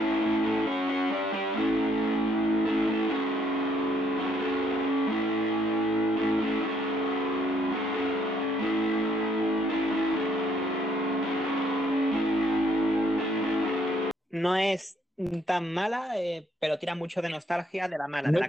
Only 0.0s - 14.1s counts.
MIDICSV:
0, 0, Header, 1, 2, 480
1, 0, Start_track
1, 0, Key_signature, 3, "major"
1, 0, Tempo, 439883
1, 1682, Time_signature, 4, 2, 24, 8
1, 15399, End_track
2, 0, Start_track
2, 0, Title_t, "Overdriven electric guitar"
2, 0, Program_c, 0, 29
2, 0, Note_on_c, 0, 45, 85
2, 0, Note_on_c, 0, 52, 76
2, 0, Note_on_c, 0, 57, 89
2, 4, Note_on_c, 0, 61, 96
2, 10, Note_on_c, 0, 64, 96
2, 19, Note_on_c, 0, 69, 98
2, 215, Note_off_c, 0, 45, 0
2, 225, Note_off_c, 0, 52, 0
2, 228, Note_on_c, 0, 45, 82
2, 234, Note_off_c, 0, 57, 0
2, 238, Note_off_c, 0, 61, 0
2, 238, Note_on_c, 0, 52, 89
2, 245, Note_off_c, 0, 64, 0
2, 247, Note_on_c, 0, 57, 90
2, 251, Note_on_c, 0, 61, 91
2, 252, Note_off_c, 0, 69, 0
2, 258, Note_on_c, 0, 64, 99
2, 265, Note_on_c, 0, 69, 98
2, 449, Note_off_c, 0, 45, 0
2, 462, Note_on_c, 0, 45, 86
2, 467, Note_off_c, 0, 52, 0
2, 468, Note_off_c, 0, 57, 0
2, 479, Note_off_c, 0, 61, 0
2, 480, Note_on_c, 0, 52, 99
2, 481, Note_on_c, 0, 57, 105
2, 483, Note_off_c, 0, 64, 0
2, 491, Note_off_c, 0, 69, 0
2, 492, Note_on_c, 0, 61, 89
2, 496, Note_on_c, 0, 64, 90
2, 504, Note_on_c, 0, 69, 98
2, 696, Note_off_c, 0, 45, 0
2, 704, Note_off_c, 0, 52, 0
2, 705, Note_off_c, 0, 57, 0
2, 708, Note_off_c, 0, 61, 0
2, 713, Note_off_c, 0, 64, 0
2, 716, Note_on_c, 0, 54, 90
2, 717, Note_off_c, 0, 69, 0
2, 721, Note_on_c, 0, 61, 105
2, 732, Note_on_c, 0, 66, 107
2, 732, Note_on_c, 0, 73, 101
2, 950, Note_off_c, 0, 54, 0
2, 963, Note_on_c, 0, 54, 86
2, 965, Note_off_c, 0, 61, 0
2, 970, Note_off_c, 0, 66, 0
2, 973, Note_off_c, 0, 73, 0
2, 978, Note_on_c, 0, 61, 100
2, 983, Note_on_c, 0, 66, 97
2, 986, Note_on_c, 0, 73, 100
2, 1187, Note_off_c, 0, 54, 0
2, 1195, Note_off_c, 0, 61, 0
2, 1197, Note_off_c, 0, 66, 0
2, 1199, Note_off_c, 0, 73, 0
2, 1201, Note_on_c, 0, 55, 106
2, 1212, Note_on_c, 0, 62, 102
2, 1216, Note_on_c, 0, 67, 118
2, 1225, Note_on_c, 0, 74, 118
2, 1429, Note_off_c, 0, 55, 0
2, 1436, Note_off_c, 0, 62, 0
2, 1442, Note_on_c, 0, 55, 96
2, 1443, Note_off_c, 0, 67, 0
2, 1449, Note_off_c, 0, 74, 0
2, 1450, Note_on_c, 0, 62, 89
2, 1456, Note_on_c, 0, 67, 91
2, 1462, Note_on_c, 0, 74, 104
2, 1668, Note_off_c, 0, 55, 0
2, 1672, Note_off_c, 0, 62, 0
2, 1675, Note_off_c, 0, 67, 0
2, 1678, Note_off_c, 0, 74, 0
2, 1678, Note_on_c, 0, 57, 98
2, 1696, Note_on_c, 0, 61, 106
2, 1714, Note_on_c, 0, 64, 100
2, 1725, Note_on_c, 0, 69, 98
2, 2888, Note_off_c, 0, 64, 0
2, 2891, Note_off_c, 0, 69, 0
2, 2896, Note_on_c, 0, 69, 95
2, 2915, Note_on_c, 0, 64, 95
2, 2925, Note_off_c, 0, 61, 0
2, 2930, Note_on_c, 0, 61, 81
2, 2933, Note_off_c, 0, 57, 0
2, 2938, Note_on_c, 0, 57, 76
2, 3127, Note_off_c, 0, 64, 0
2, 3128, Note_off_c, 0, 57, 0
2, 3133, Note_on_c, 0, 57, 82
2, 3151, Note_off_c, 0, 61, 0
2, 3155, Note_on_c, 0, 61, 91
2, 3169, Note_on_c, 0, 64, 104
2, 3178, Note_off_c, 0, 69, 0
2, 3183, Note_on_c, 0, 69, 100
2, 3352, Note_off_c, 0, 57, 0
2, 3356, Note_on_c, 0, 54, 87
2, 3375, Note_off_c, 0, 64, 0
2, 3376, Note_off_c, 0, 61, 0
2, 3381, Note_on_c, 0, 61, 99
2, 3396, Note_on_c, 0, 66, 115
2, 3406, Note_off_c, 0, 69, 0
2, 3410, Note_on_c, 0, 69, 102
2, 4552, Note_off_c, 0, 54, 0
2, 4565, Note_on_c, 0, 54, 84
2, 4572, Note_off_c, 0, 66, 0
2, 4576, Note_off_c, 0, 61, 0
2, 4580, Note_on_c, 0, 61, 72
2, 4601, Note_on_c, 0, 66, 86
2, 4604, Note_off_c, 0, 69, 0
2, 4608, Note_on_c, 0, 69, 85
2, 4795, Note_off_c, 0, 54, 0
2, 4806, Note_off_c, 0, 69, 0
2, 4811, Note_on_c, 0, 69, 91
2, 4813, Note_off_c, 0, 66, 0
2, 4827, Note_on_c, 0, 66, 88
2, 4837, Note_off_c, 0, 61, 0
2, 4841, Note_on_c, 0, 61, 84
2, 4860, Note_on_c, 0, 54, 69
2, 5287, Note_off_c, 0, 66, 0
2, 5304, Note_off_c, 0, 54, 0
2, 5533, Note_on_c, 0, 57, 104
2, 5544, Note_off_c, 0, 61, 0
2, 5548, Note_on_c, 0, 61, 97
2, 5567, Note_on_c, 0, 64, 105
2, 5576, Note_off_c, 0, 69, 0
2, 5581, Note_on_c, 0, 69, 117
2, 6723, Note_off_c, 0, 69, 0
2, 6728, Note_on_c, 0, 69, 90
2, 6738, Note_off_c, 0, 64, 0
2, 6751, Note_on_c, 0, 64, 90
2, 6758, Note_off_c, 0, 61, 0
2, 6762, Note_on_c, 0, 61, 73
2, 6774, Note_off_c, 0, 57, 0
2, 6778, Note_on_c, 0, 57, 76
2, 6969, Note_off_c, 0, 57, 0
2, 6971, Note_off_c, 0, 64, 0
2, 6974, Note_on_c, 0, 57, 84
2, 6986, Note_off_c, 0, 61, 0
2, 6990, Note_on_c, 0, 61, 88
2, 7003, Note_on_c, 0, 64, 99
2, 7012, Note_off_c, 0, 69, 0
2, 7016, Note_on_c, 0, 69, 93
2, 7199, Note_off_c, 0, 57, 0
2, 7204, Note_on_c, 0, 54, 90
2, 7217, Note_off_c, 0, 64, 0
2, 7220, Note_off_c, 0, 61, 0
2, 7224, Note_on_c, 0, 61, 93
2, 7240, Note_on_c, 0, 66, 115
2, 7245, Note_off_c, 0, 69, 0
2, 7249, Note_on_c, 0, 69, 108
2, 8398, Note_off_c, 0, 54, 0
2, 8416, Note_off_c, 0, 66, 0
2, 8421, Note_on_c, 0, 54, 81
2, 8430, Note_off_c, 0, 61, 0
2, 8435, Note_on_c, 0, 61, 82
2, 8449, Note_on_c, 0, 66, 83
2, 8461, Note_off_c, 0, 69, 0
2, 8465, Note_on_c, 0, 69, 79
2, 8647, Note_off_c, 0, 54, 0
2, 8659, Note_off_c, 0, 69, 0
2, 8661, Note_off_c, 0, 66, 0
2, 8663, Note_on_c, 0, 69, 88
2, 8676, Note_on_c, 0, 66, 86
2, 8687, Note_off_c, 0, 61, 0
2, 8692, Note_on_c, 0, 61, 84
2, 8701, Note_on_c, 0, 54, 78
2, 9134, Note_off_c, 0, 66, 0
2, 9146, Note_off_c, 0, 54, 0
2, 9371, Note_on_c, 0, 57, 89
2, 9395, Note_off_c, 0, 61, 0
2, 9399, Note_on_c, 0, 61, 94
2, 9411, Note_on_c, 0, 64, 105
2, 9413, Note_off_c, 0, 69, 0
2, 9417, Note_on_c, 0, 69, 110
2, 10575, Note_off_c, 0, 69, 0
2, 10579, Note_off_c, 0, 64, 0
2, 10579, Note_on_c, 0, 69, 90
2, 10596, Note_on_c, 0, 64, 75
2, 10607, Note_off_c, 0, 61, 0
2, 10611, Note_on_c, 0, 61, 89
2, 10618, Note_off_c, 0, 57, 0
2, 10623, Note_on_c, 0, 57, 78
2, 10806, Note_off_c, 0, 57, 0
2, 10810, Note_on_c, 0, 57, 87
2, 10812, Note_off_c, 0, 64, 0
2, 10825, Note_off_c, 0, 61, 0
2, 10829, Note_on_c, 0, 61, 86
2, 10843, Note_on_c, 0, 64, 92
2, 10852, Note_off_c, 0, 69, 0
2, 10856, Note_on_c, 0, 69, 100
2, 11047, Note_off_c, 0, 57, 0
2, 11051, Note_on_c, 0, 54, 104
2, 11055, Note_off_c, 0, 64, 0
2, 11057, Note_off_c, 0, 61, 0
2, 11062, Note_on_c, 0, 61, 103
2, 11083, Note_on_c, 0, 66, 103
2, 11090, Note_off_c, 0, 69, 0
2, 11095, Note_on_c, 0, 69, 119
2, 12235, Note_off_c, 0, 54, 0
2, 12248, Note_on_c, 0, 54, 87
2, 12251, Note_off_c, 0, 66, 0
2, 12261, Note_off_c, 0, 61, 0
2, 12266, Note_on_c, 0, 61, 80
2, 12283, Note_on_c, 0, 66, 86
2, 12294, Note_off_c, 0, 69, 0
2, 12298, Note_on_c, 0, 69, 91
2, 12475, Note_off_c, 0, 54, 0
2, 12482, Note_off_c, 0, 69, 0
2, 12486, Note_on_c, 0, 69, 98
2, 12489, Note_off_c, 0, 66, 0
2, 12502, Note_on_c, 0, 66, 94
2, 12514, Note_off_c, 0, 61, 0
2, 12519, Note_on_c, 0, 61, 85
2, 12536, Note_on_c, 0, 54, 75
2, 12960, Note_off_c, 0, 66, 0
2, 12977, Note_off_c, 0, 54, 0
2, 13209, Note_on_c, 0, 57, 96
2, 13224, Note_off_c, 0, 61, 0
2, 13229, Note_on_c, 0, 61, 103
2, 13241, Note_on_c, 0, 64, 110
2, 13253, Note_off_c, 0, 69, 0
2, 13257, Note_on_c, 0, 69, 108
2, 14380, Note_off_c, 0, 69, 0
2, 14384, Note_on_c, 0, 69, 90
2, 14389, Note_off_c, 0, 64, 0
2, 14402, Note_on_c, 0, 64, 93
2, 14416, Note_off_c, 0, 61, 0
2, 14420, Note_on_c, 0, 61, 78
2, 14433, Note_off_c, 0, 57, 0
2, 14437, Note_on_c, 0, 57, 73
2, 14626, Note_off_c, 0, 64, 0
2, 14628, Note_off_c, 0, 57, 0
2, 14632, Note_on_c, 0, 57, 86
2, 14649, Note_off_c, 0, 61, 0
2, 14653, Note_on_c, 0, 61, 86
2, 14665, Note_on_c, 0, 64, 97
2, 14676, Note_off_c, 0, 69, 0
2, 14681, Note_on_c, 0, 69, 100
2, 14856, Note_off_c, 0, 57, 0
2, 14860, Note_on_c, 0, 54, 85
2, 14874, Note_off_c, 0, 61, 0
2, 14878, Note_off_c, 0, 64, 0
2, 14878, Note_on_c, 0, 61, 104
2, 14896, Note_on_c, 0, 66, 117
2, 14903, Note_off_c, 0, 69, 0
2, 14907, Note_on_c, 0, 69, 112
2, 15399, Note_off_c, 0, 54, 0
2, 15399, Note_off_c, 0, 61, 0
2, 15399, Note_off_c, 0, 66, 0
2, 15399, Note_off_c, 0, 69, 0
2, 15399, End_track
0, 0, End_of_file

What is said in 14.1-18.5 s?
No es tan mala, eh, pero tira mucho de nostalgia de la mala, de No la es